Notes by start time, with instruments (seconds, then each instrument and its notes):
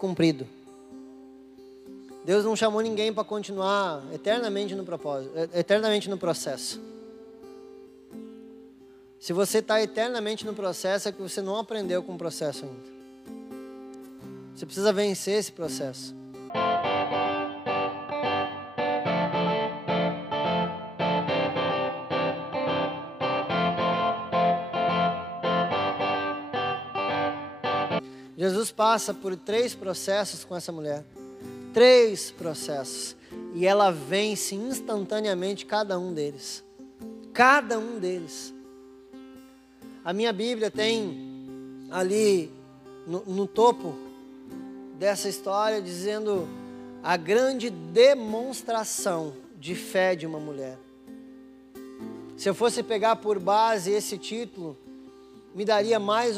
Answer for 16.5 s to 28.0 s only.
16.55 clean electric guitar A3 C4 F4
16.84 clean electric guitar B3 D4 G4
17.11 clean electric guitar B3 D4 G4
17.25 clean electric guitar D4 G4
17.66 clean electric guitar B3 D4 G4
18.09 clean electric guitar D4, muted clean electric guitar stroke
18.23 clean electric guitar B3 D4 G4
18.78 clean electric guitar B3 D4, muted clean electric guitar stroke
19.05 clean electric guitar F3 A3 D4 A4
19.33 clean electric guitar F3 A3 D4 A4
19.47 clean electric guitar A3 D4 A4
19.88 clean electric guitar F3 A3 D4 A4
20.32 clean electric guitar A3 D4 A4
20.44 clean electric guitar F3 A3 A4
20.99 clean electric guitar F3 A3 D4 A4
21.28 clean electric guitar E3 C4 D4 G4
21.56 clean electric guitar E3 C4 D4 G4
21.70 clean electric guitar C4 D4 G4
22.11 clean electric guitar E3 C4 D4 G4
22.53 clean electric guitar C4 D4, muted clean electric guitar stroke
22.67 clean electric guitar E3 C4 D4 G4
23.21 clean electric guitar C4 D4 G4, muted clean electric guitar stroke
23.50 clean electric guitar F3 A3 C4 F4
23.78 clean electric guitar F3 A3 C4 F4
23.92 clean electric guitar A3 C4 F4
24.32 clean electric guitar F3 A3 C4 F4
24.73 clean electric guitar A3 C4 F4
24.88 clean electric guitar F3 A3 C4 F4
25.43 clean electric guitar F3 A3 C4 F4
25.71 clean electric guitar B3 D4 G4
25.99 clean electric guitar B3 D4 G4
26.14 clean electric guitar D4 G4
26.54 clean electric guitar B3 G4
26.95 clean electric guitar D4 G4
27.08 clean electric guitar B3 D4 G4
27.64 clean electric guitar B3 D4 G4
27.91 clean electric guitar F3 A3 D4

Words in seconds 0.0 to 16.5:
cumprido. Deus não chamou ninguém para continuar eternamente no propósito, eternamente no processo. Se você está eternamente no processo, é que você não aprendeu com o processo ainda. Você precisa vencer esse processo.